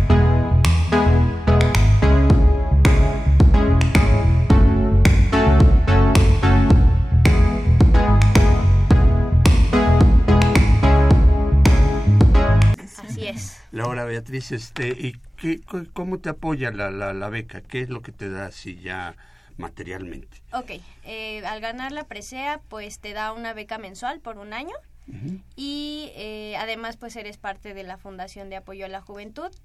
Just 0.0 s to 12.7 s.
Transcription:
0.10 E1 G#3 B3 E4 G#4
0.51 E1
0.65 E2, finger snap
0.92 G#3 B3 E4 G#4
1.06 E1
1.47 E1 G#3 B3 E4 G#4
1.61 finger snap
1.75 G#1, finger snap
2.02 C#2 G#3 C#4 E4 G#4
2.30 kick
2.71 C#2
2.85 C#3 G#3 C#4 E4 G#4, finger snap, kick
3.26 C#2
3.40 kick
3.54 G#3 C#4 E4 G#4
3.68 E1
3.81 finger snap
3.95 G#1 G#3 C#4 E4 G#4, finger snap, kick
4.23 E1
4.50 F#1 A3 C#4 F#4 A4, kick
4.92 F#1
5.05 F#2, finger snap, kick
5.32 A3 C#4 F#4 A4
5.47 C#2
5.60 kick
5.87 F#1 A3 C#4 F#4 A4
6.15 F#1, finger snap, kick
6.43 F#1 A3 C#4 F#4 A4
6.70 E1, kick
7.12 E1
7.25 E2 G#3 B3 E4 G#4, finger snap, kick
7.67 E1
7.81 kick
7.94 G#3 B3 E4 G#4
8.08 G#1
8.22 finger snap
8.35 F#1 G#3 B3 E4 G#4, finger snap, kick
8.63 F#1
8.90 E1 G#3 B3 E4 G#4, kick
9.32 E1
9.46 E2, finger snap, kick
9.73 G#3 B3 E4 G#4
9.87 E1
10.01 kick
10.28 E1 G#3 B3 E4 G#4
10.42 finger snap
10.55 G#1, finger snap, kick
10.83 C#2 G#3 C#4 E4 G#4
11.11 kick
11.52 C#2
11.65 C#3 G#3 C#4 E4 G#4, finger snap, kick
12.07 G#2
12.21 kick
12.34 G#3 C#4 E4 G#4
12.48 G#1
12.62 finger snap

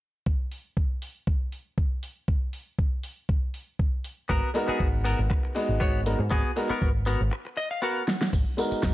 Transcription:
0.26 kick
0.52 open hi-hat
0.77 kick
1.02 open hi-hat
1.27 kick
1.52 open hi-hat
1.78 kick
2.03 open hi-hat
2.28 kick
2.53 open hi-hat
2.79 kick
3.03 open hi-hat
3.29 kick
3.54 open hi-hat
3.79 kick
4.04 open hi-hat
4.29 G#1 B3 F#4 A#4, kick
4.54 G#3 B3 D#4 F#4 A#4, open hi-hat
4.68 B3 F#4 G#4, muted picked electric bass stroke
4.80 G#1, kick
5.04 B3 F#4 A#4, open hi-hat
5.19 G#1
5.30 muted clean electric guitar stroke, kick
5.43 muted clean electric guitar stroke
5.55 G#3 B3 D#4 F#4, muted clean electric guitar stroke, open hi-hat
5.69 G#1
5.80 G#1 B3 F#4 C#5, kick
6.05 G#3 B3 D#4 F#4 A#4, open hi-hat
6.19 G#2, muted clean electric guitar stroke
6.30 G#1 B3 F#4 G#4, kick
6.56 G#3 B3 D#4 F#4 A#4, open hi-hat
6.69 B3 F#4 A#4, muted picked electric bass stroke
6.82 G#1, kick
7.06 B3 F#4 A#4, open hi-hat
7.21 G#1
7.31 muted clean electric guitar stroke
7.45 muted clean electric guitar stroke
7.57 D#5, muted clean electric guitar stroke
7.71 F5
7.82 B3 F#4 A#4 F#5
8.08 snare
8.21 muted clean electric guitar stroke, snare
8.33 G#1, kick, closed hi-hat, tambourine, crash
8.57 G#3 B3 D#4 F#4 A#4, open hi-hat, tambourine
8.72 muted picked electric bass stroke, closed hi-hat, tambourine
8.83 G#1, kick, snare, closed hi-hat, tambourine

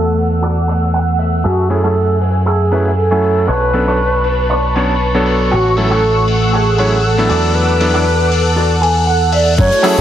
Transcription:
Already playing: E2 A3 F#4 A4 E5 F#5 E6
0.18 open hi-hat
0.42 F#4 A4 D5
0.68 muted clean electric guitar stroke, open hi-hat
0.82 muted clean electric guitar stroke
0.94 F#5
1.19 E5, open hi-hat
1.44 F#2 F#4 G#4 A4 E5 G#5
1.70 F#3 A3 C#4 E4 G#4 A4, open hi-hat
1.83 F#3 A3 C#4 E4 G#4 A4 E5
2.21 open hi-hat
2.46 G#4 A4 E5
2.71 F#3 A3 C#4 E4 B4, muted clean electric guitar stroke, open hi-hat
2.85 muted clean electric guitar stroke
2.97 A4
3.11 F#3 A3 C#4 E4 G#5
3.22 open hi-hat
3.47 B1 D4 A4 B4 C#5 A5 C#6
3.73 F#3 B3 C#4 D4 A4, open hi-hat
3.87 F#3 B3 C#4 D4 A4 C#5
4.24 open hi-hat
4.49 D4 A4 C#5
4.75 F#3 B3 C#4 D4 C#5, muted clean electric guitar stroke, open hi-hat
4.89 muted clean electric guitar stroke
5.14 F#3 B3 D4 A4 C#5
5.26 open hi-hat
5.51 A1 A3 F#4 A4 C#5 F#5 E6
5.77 F#3 A3 C#4 E4 A4, open hi-hat
5.90 F#3 A3 C#4 E4 F#4 A4 C#5
6.28 open hi-hat
6.53 F#4 G#4 A4 C#5
6.78 F#3 A3 C#4 E4 C#5, muted clean electric guitar stroke, open hi-hat
6.92 muted clean electric guitar stroke
7.05 A4
7.17 F#3 B3 D4 E4 A4
7.29 E2 F#4 A4 D5 D6, open hi-hat
7.55 B4
7.80 F#3 B3 D4 E4 A4, open hi-hat
7.93 F#3 B3 D4 E4 F#4 A4 D5
8.32 open hi-hat
8.56 F#4 A4 D5
8.81 G#5, muted clean electric guitar stroke, open hi-hat
8.95 muted clean electric guitar stroke
9.07 F#5
9.32 D5 E5, open hi-hat
9.58 F#2 A3 E4 F#4 C#5, kick, closed hi-hat, crash
9.72 closed hi-hat
9.83 F#3 A3 C#4 E4 F#4 G#4 A4 E5, open hi-hat
9.97 F#3 A3 C#4, closed hi-hat

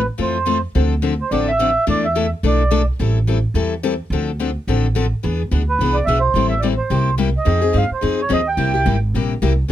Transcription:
0.18 F2 E3 A3 C4 F4 A4 C5
0.46 E3 A3 C4 F4 A4
0.75 D2 D3 F3 C4 D4 A4
1.02 D3 F3 C4 D4 A4
1.21 C5
1.31 A1 D3 F3 C4 D4 A4 D5
1.48 E5
1.59 D3 F3 C4 D4 A4
1.87 E2 E3 A3 D4 E4 A4 D5
2.05 E5
2.15 E3 A3 D4 E4 A4
2.43 B1 E3 A3 D4 E4 A4 D5
2.71 E3 A3 D4 E4 A4
2.99 A1 E3 G3 C4 E4 A4
3.27 E3 G3 C4 E4 A4
3.54 E2 E3 G3 C4 E4 A4
3.83 E3 G3 C4 E4 A4
4.10 D2 D3 F3 C4 D4 A4
4.39 D3 F3 C4 D4 A4
4.67 A1 D3 F3 C4 D4 A4
4.95 D3 F3 C4 D4 A4
5.23 E2 E3 B3 D4 G#4
5.51 D2 E3 B3 D4 G#4
5.69 B4
5.79 C2 E3 B3 D4 G#4
5.94 D5
6.05 B1 E3 B3 D4 G#4 E5
6.20 C5
6.34 A1 E3 G3 C4 E4 A4
6.49 E5
6.60 E3 G3 C4 E4 A4 D5
6.77 C5
6.90 C2 C3 G3 A#3 E4 G4
7.18 C3 G3 A#3 E4 G4
7.38 D#5
7.45 F2 F3 C4 D#4 G#4
7.61 C4 D#4 G#4
7.73 G2 F3 C4 D#4 G#4
7.77 F5
7.91 C5, muted upright bass stroke
8.01 F2 F3 C4 D#4 G#4
8.22 C#5
8.29 D#2 F3 C4 D#4 G#4
8.33 D#5
8.48 G5
8.57 C2 C3 G3 A#3 E4 G4
8.74 A#3 E4 G4
8.86 G#1 C3 G3 A#3 E4 G4
9.14 A#1 C3 G3 A#3 E4 G4
9.42 C2 C3 G3 A#3 E4 G4
9.68 C#3

